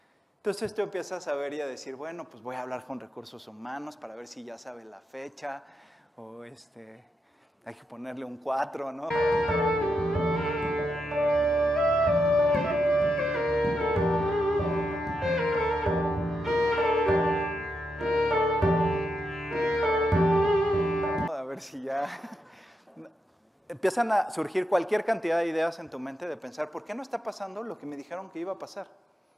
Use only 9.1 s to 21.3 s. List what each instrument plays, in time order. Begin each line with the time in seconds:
Already playing: tanpura A2 D3, sarangi A#4, harmonium A#4
9.15 tanpura D2, tabla na
9.32 tabla ke
9.48 sarangi A4, tabla na, tabla ge
9.59 harmonium A#4
9.64 harmonium A4
9.70 tanpura A2
9.81 sarangi G4, tabla te
9.98 tabla ge
10.13 sarangi A4, tabla tin, tabla ge
10.26 tanpura D3
10.31 harmonium A4
10.46 tabla na
10.63 tabla ke
10.79 tanpura D3, tabla tin
11.11 sarangi D5, tabla na
11.27 harmonium D5
11.33 tanpura D2
11.43 tabla tin
11.76 sarangi E5
11.87 tanpura A2
12.07 sarangi D5, tabla tin, tabla ge
12.22 harmonium D5
12.38 tanpura D3, tabla na
12.55 sarangi C5, tabla ke
12.66 sarangi E5
12.70 sarangi D5, tabla te
12.86 harmonium D5, tabla te
12.92 tanpura D3
13.02 tabla ke
13.18 sarangi C5, tabla te
13.34 sarangi A#4, tabla te
13.46 tanpura D2, harmonium A#4, tabla te
13.65 tabla ke
13.81 sarangi A4, tabla te
13.96 tanpura A2, sarangi G4, tabla na, tabla ge
14.13 harmonium G4
14.51 tanpura D3
14.59 tabla tin, tabla ge
14.91 tabla na
15.05 tanpura D3, tabla ke
15.22 sarangi C5, tabla tin, tabla ge
15.39 sarangi A#4, harmonium C5
15.53 tanpura D2, sarangi A4, harmonium A#4, tabla na
15.70 sarangi A#4
15.86 sarangi G4, tabla na, tabla ge
15.97 harmonium G4 A4
16.10 tanpura A2
16.17 tabla ge
16.46 sarangi A#4, tabla te
16.62 tanpura D3, harmonium A#4
16.73 sarangi A4
16.78 tabla na
17.05 sarangi G4, tabla na, tabla ge
17.14 tanpura D3
17.24 harmonium G4
17.66 tanpura D2
18.01 sarangi A#4, tabla te
18.16 tanpura A2, harmonium A#4
18.31 sarangi A4, tabla na
18.46 harmonium A4
18.61 sarangi G4, tabla na, tabla ge
18.68 tanpura D3
19.18 tanpura D3
19.53 sarangi A#4, tabla te
19.68 tanpura D2, harmonium A#4
19.83 sarangi A4, tabla na
19.99 harmonium A4
20.12 tanpura A2, sarangi G4, tabla na, tabla ge
20.29 harmonium G4
20.64 tanpura D3
20.73 tabla tin, tabla ge
21.03 tabla na
21.14 tanpura D3
21.18 tabla ke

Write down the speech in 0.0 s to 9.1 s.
Entonces tú empiezas a ver y a decir, bueno, pues voy a hablar con recursos humanos para ver si ya sabe la fecha, o este, hay que ponerle un 4, ¿no?